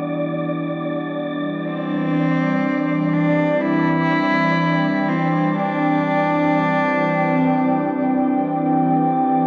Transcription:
Already playing: E3 G3 B3 D4 D5 F#5 D6
1.65 C4
2.66 G5
2.75 C4
3.13 D4
3.61 E4
5.08 C4
5.55 D4

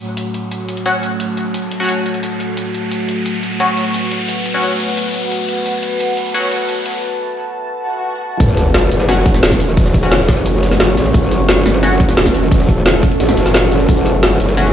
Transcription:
Already playing: A3 F#4 C#5 F#5, riser
0.17 A5, closed hi-hat
0.34 closed hi-hat
0.51 closed hi-hat
0.69 closed hi-hat
0.77 closed hi-hat
0.86 F#3 C#4 F#4, closed hi-hat
1.03 closed hi-hat
1.20 closed hi-hat
1.37 closed hi-hat
1.54 closed hi-hat
1.71 closed hi-hat
1.80 F#3 C#4 F#4
1.89 closed hi-hat
2.06 closed hi-hat
2.14 closed hi-hat
2.23 closed hi-hat
2.40 closed hi-hat
2.57 closed hi-hat
2.74 closed hi-hat
2.91 B4 F#5, closed hi-hat
3.09 closed hi-hat
3.26 closed hi-hat
3.43 closed hi-hat
3.51 closed hi-hat
3.60 F#3 C#4 F#4, closed hi-hat
3.77 closed hi-hat
3.94 closed hi-hat
4.11 closed hi-hat
4.29 closed hi-hat
4.46 closed hi-hat
4.54 F#3 C#4 F#4
4.63 closed hi-hat
4.80 closed hi-hat
4.89 closed hi-hat
4.97 closed hi-hat
5.14 closed hi-hat
5.31 closed hi-hat
5.49 closed hi-hat
5.66 A5, closed hi-hat
5.83 closed hi-hat
6.00 closed hi-hat
6.17 closed hi-hat
6.26 closed hi-hat
6.34 F#3 C#4 F#4, closed hi-hat
6.51 closed hi-hat
6.69 closed hi-hat
6.86 closed hi-hat
7.71 swell
8.40 F#1 A3 C#4 F#4 C#5, kick, closed hi-hat, ride, sub drop, cabasa
8.49 cabasa
8.57 closed hi-hat, ride, cabasa
8.74 snare, closed hi-hat, open hi-hat, cabasa
8.91 F#1, closed hi-hat, ride
9.00 snare, closed hi-hat
9.09 F#3 C#4 F#4, snare, closed hi-hat, ride, cabasa
9.17 snare
9.26 kick, closed hi-hat, ride
9.34 snare, cabasa
9.43 E1, snare, closed hi-hat, ride, cabasa
9.51 kick, snare, ride
9.60 closed hi-hat, ride
9.69 ride, cabasa
9.77 kick, closed hi-hat, ride, cabasa
9.86 snare, cabasa
9.94 kick, closed hi-hat, ride, cabasa
10.03 F#3 C#4 F#4, snare
10.11 snare, closed hi-hat, ride, cabasa
10.20 snare
10.29 F#1, kick, snare, closed hi-hat, ride
10.37 closed hi-hat, ride
10.46 closed hi-hat, ride, cabasa
10.63 snare, closed hi-hat, ride
10.71 snare, cabasa
10.80 F#1, snare, closed hi-hat, ride, cabasa
10.97 A1, snare, closed hi-hat, ride
11.06 snare, cabasa
11.14 F#1 A4, kick, closed hi-hat, ride, cabasa
11.23 cabasa
11.31 closed hi-hat, ride, cabasa
11.49 snare, closed hi-hat, open hi-hat, cabasa
11.66 F#1, snare, closed hi-hat, ride
11.74 snare, closed hi-hat
11.83 F#3 C#4 F#4, snare, closed hi-hat, ride, cabasa
11.91 snare
12.00 kick, closed hi-hat, ride
12.09 snare, cabasa
12.17 E1, snare, closed hi-hat, ride, cabasa
12.26 kick, snare, ride
12.34 closed hi-hat, ride
12.43 ride, cabasa
12.51 kick, closed hi-hat, ride, cabasa
12.60 snare, cabasa
12.69 kick, closed hi-hat, ride, cabasa
12.86 snare, closed hi-hat, ride, cabasa
13.03 kick, closed hi-hat, ride, cabasa
13.11 closed hi-hat
13.20 A1, closed hi-hat, ride, cabasa
13.29 snare
13.37 F#1, snare, closed hi-hat, ride
13.46 snare, cabasa
13.54 snare, closed hi-hat, ride, cabasa
13.71 snare, closed hi-hat, ride
13.80 snare, cabasa
13.89 F#1 C#5, kick, closed hi-hat, ride, cabasa
13.97 cabasa
14.06 closed hi-hat, ride, cabasa
14.23 snare, closed hi-hat, open hi-hat, cabasa
14.40 F#1, closed hi-hat, ride
14.49 snare, closed hi-hat
14.57 F#3 C#4 F#4, snare, closed hi-hat, ride, cabasa
14.66 snare

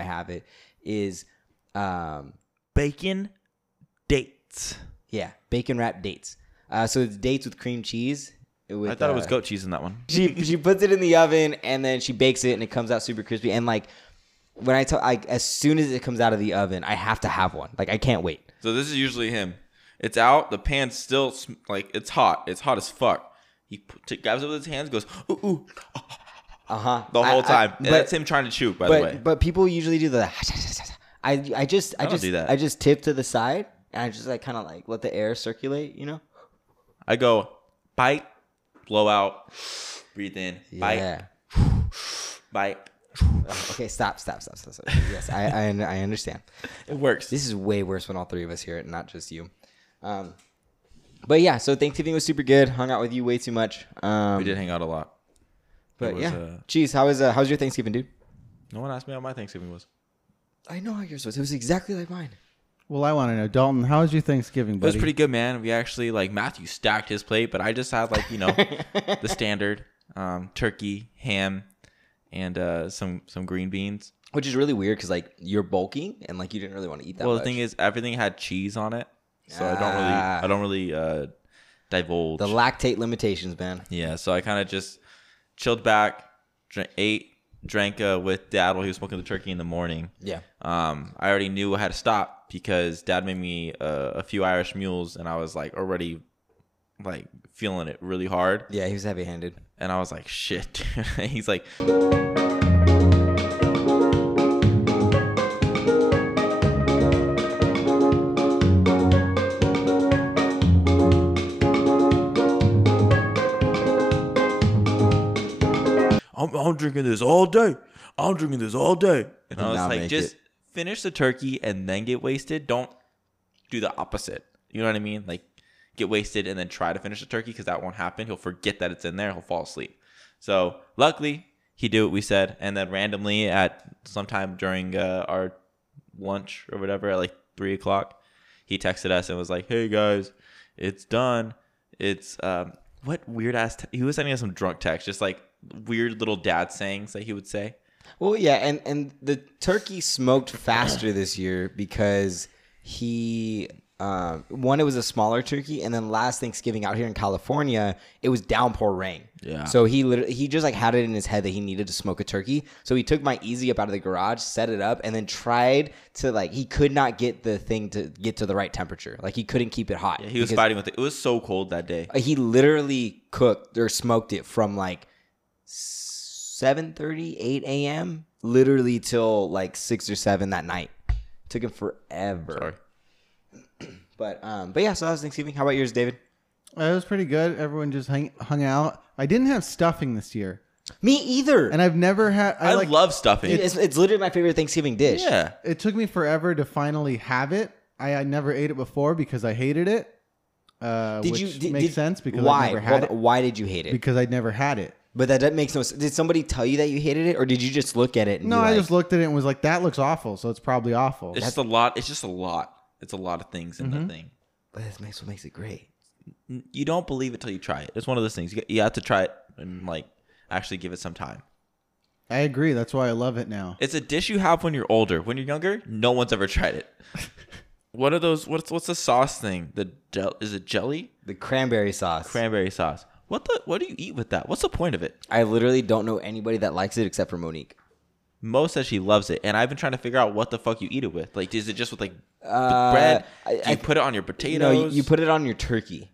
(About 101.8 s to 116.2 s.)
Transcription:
101.87 C#4 F#4 A#4, closed hi-hat
102.01 C#4 F#4 C#5, closed hi-hat
102.12 C#5, kick, closed hi-hat
102.36 C#4 F#4 A#4 D#5, cross-stick, closed hi-hat
102.44 D#5
102.50 D#5, closed hi-hat
102.59 F2 D#5, kick, closed hi-hat
102.67 D#5
102.75 F2 D#5
102.82 D#5
102.86 C#4 F4 G#4 D#5, cross-stick, closed hi-hat
102.96 F2 C#4 F4 A#4 D#5, closed hi-hat
103.04 D#5
103.12 D#5, kick, closed hi-hat
103.20 D#5
103.28 D#5
103.35 D#5, cross-stick, closed hi-hat
103.44 D#5
103.50 D#5, closed hi-hat
103.59 C#4 F4 A#4 D#5, kick, closed hi-hat
103.66 D#5
103.75 cross-stick
103.85 C#4 F4 G#4, closed hi-hat
103.98 C#4 F4 A#4, closed hi-hat
104.12 kick, closed hi-hat
104.36 C#4 F4 G#4, cross-stick, closed hi-hat
104.50 closed hi-hat
104.62 G#2, kick, closed hi-hat
104.75 G#2
104.86 C4 D#4 G#4, cross-stick, closed hi-hat
104.99 G#2 C4 D#4 G#4, closed hi-hat
105.12 C#5, kick, closed hi-hat
105.37 C5, cross-stick, closed hi-hat
105.50 closed hi-hat
105.61 C4 D#4 G#4, kick, closed hi-hat
105.75 cross-stick
105.86 C4 D#4 G#4 A#4, closed hi-hat
105.99 C4 D#4 G#4, closed hi-hat
106.12 C#5, kick, closed hi-hat
106.36 C4 D#4 G#4 D#5, cross-stick, closed hi-hat
106.43 D#5
106.50 D#5, closed hi-hat
106.58 D#5
106.62 C#2 D#5, kick, closed hi-hat
106.74 C#2 D#5
106.80 D#5
106.86 C#4 F4 G#4 D#5, cross-stick, closed hi-hat
106.97 C#2 C#4 F4 A#4 D#5, closed hi-hat
107.05 D#5
107.12 D#5, kick, closed hi-hat
107.21 D#5
107.29 D#5
107.37 D#5, cross-stick, closed hi-hat
107.44 D#5
107.50 D#5, closed hi-hat
107.60 C#4 F4 A#4 D#5, kick, closed hi-hat
107.69 D#5
107.75 cross-stick
107.85 C#4 F4 G#4, closed hi-hat
107.99 C#4 F4 G#4, closed hi-hat
108.12 kick, closed hi-hat
108.36 C#4 F4 G#4, cross-stick, closed hi-hat
108.50 closed hi-hat
108.61 F#2, kick, closed hi-hat
108.75 F#2
108.86 C#4 F#4 A#4, cross-stick, closed hi-hat
108.99 F#2 C#4 F#4 A#4, closed hi-hat
109.11 C#5, kick, closed hi-hat
109.36 C5, cross-stick, closed hi-hat
109.50 closed hi-hat
109.61 C#4 F#4 A#4, kick, closed hi-hat
109.75 cross-stick
109.86 C#4 F#4 A#4, closed hi-hat
109.99 C#4 F#4 A#4, closed hi-hat
110.11 C#5, kick, closed hi-hat
110.36 C#4 F#4 A#4 D#5, cross-stick, closed hi-hat
110.50 closed hi-hat
110.62 F2, kick, closed hi-hat
110.75 F2
110.85 C#4 F4 G#4, cross-stick, closed hi-hat
110.98 F2 C#4 F4 G#4, closed hi-hat
111.12 kick, closed hi-hat
111.36 cross-stick, closed hi-hat
111.49 closed hi-hat
111.61 C#4 F4 G#4, kick, closed hi-hat
111.74 cross-stick
111.86 C#4 F4 G#4, closed hi-hat
111.99 C#4 F4 G#4, closed hi-hat
112.11 kick, closed hi-hat
112.36 C#4 F4 A#4, cross-stick, closed hi-hat
112.49 closed hi-hat
112.60 G#2, kick, closed hi-hat
112.75 G#2
112.86 C4 D#4 G#4, cross-stick, closed hi-hat
112.99 G#2 C4 D#4 G#4, closed hi-hat
113.11 C#5, kick, closed hi-hat
113.36 C5, cross-stick, closed hi-hat
113.45 C5, closed hi-hat
113.54 C5
113.60 C4 D#4 G#4 C5, kick, closed hi-hat
113.67 C5
113.75 C5, cross-stick
113.82 C4 D#4 C5
113.87 G#4 C5, closed hi-hat
113.98 C4 D#4 G#4 C5, closed hi-hat
114.12 kick, closed hi-hat
114.36 C4 D#4 G#4 C5, cross-stick, closed hi-hat
114.50 closed hi-hat
114.61 G#2, kick, closed hi-hat
114.75 G#2
114.86 C4 D#4 G#4, cross-stick, closed hi-hat
114.99 G#2 C4 D#4 G#4, closed hi-hat
115.11 kick, closed hi-hat
115.36 cross-stick, closed hi-hat
115.49 closed hi-hat
115.61 C4 D#4 G#4, kick, closed hi-hat
115.74 cross-stick
115.85 C4 D#4 G#4 C5, closed hi-hat
115.97 C4 D#4 F#4 C5 D#5, closed hi-hat
116.11 kick, snare

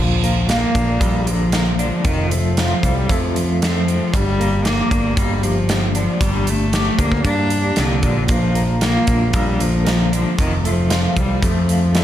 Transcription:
Already playing: A#1 A#2 F3
0.23 A#3, closed hi-hat
0.49 A#3 F4, snare, closed hi-hat
0.75 A#1 D4, kick, closed hi-hat
1.00 A#1 G3 A#3, kick, closed hi-hat
1.27 D3 F3, closed hi-hat
1.52 A#3, snare, closed hi-hat
1.79 F3 D4, closed hi-hat
2.05 F1 F2 D#3, kick, closed hi-hat
2.30 F3 A3, closed hi-hat
2.57 F4, snare, closed hi-hat
2.83 C2 G3 C4, kick, closed hi-hat
3.09 F2 F3 A3, kick, closed hi-hat
3.36 F3, closed hi-hat
3.62 F3 A3, snare, closed hi-hat
3.88 C4, closed hi-hat
4.13 G1 G2 G3, kick, closed hi-hat
4.39 A#3, closed hi-hat
4.65 A#3 G4, snare, closed hi-hat
4.91 G1 D4, kick, closed hi-hat
5.17 G1 G3 A#3, kick, closed hi-hat
5.43 F3 G3, closed hi-hat
5.69 snare, closed hi-hat
5.95 F3 D4, closed hi-hat
6.21 G1 G2 G3, kick, closed hi-hat
6.47 A3, closed hi-hat
6.73 G4, snare, closed hi-hat
6.98 D2 A#3 D4, kick, closed hi-hat
7.12 kick
7.24 G2 A#3 D4, kick, closed hi-hat
7.50 G3, closed hi-hat
7.76 C2 D3 A#3, snare, closed hi-hat
8.03 A#1 D4, kick, closed hi-hat
8.28 A#1 A#2 F3, kick, closed hi-hat
8.55 A#3, closed hi-hat
8.81 A#3 F4, snare, closed hi-hat
9.07 A#1 D4, kick, closed hi-hat
9.33 A#1 G3 A#3, kick, closed hi-hat
9.59 D3 F3, closed hi-hat
9.85 A#3, snare, closed hi-hat
10.12 F3 D4, closed hi-hat
10.39 F1 F2 D#3, kick, closed hi-hat
10.65 F3 A3, closed hi-hat
10.90 F4, snare, closed hi-hat
11.16 C2 G3 C4, kick, closed hi-hat
11.43 F2 F3 A3, kick, closed hi-hat
11.69 F3, closed hi-hat
11.95 D3 A3, snare, closed hi-hat

